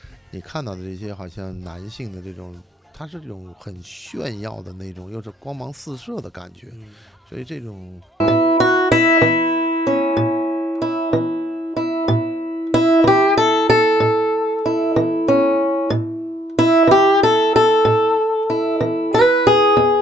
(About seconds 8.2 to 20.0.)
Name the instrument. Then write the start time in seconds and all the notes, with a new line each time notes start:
steel-string acoustic guitar
Already playing: E4
8.28 A2
8.60 F#4
8.92 E4
9.22 E3
9.87 C#4
10.17 A2
10.82 E4
11.13 E3
11.76 E4
12.08 A2
12.74 E4
13.04 E3 G4
13.37 A4
13.70 A4
14.00 A2
14.66 E4
14.96 E3
15.28 C#4
15.90 A2
16.59 E4
16.87 E3 G4
17.23 A4
17.56 A4
17.85 A2
18.50 E4
18.81 E3
19.14 G4 B4
19.47 G#4
19.77 E2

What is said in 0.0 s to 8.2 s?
你看到的这些好像男性的这种，他是这种很炫耀的那种，又是光芒四射的感觉。嗯，所以这种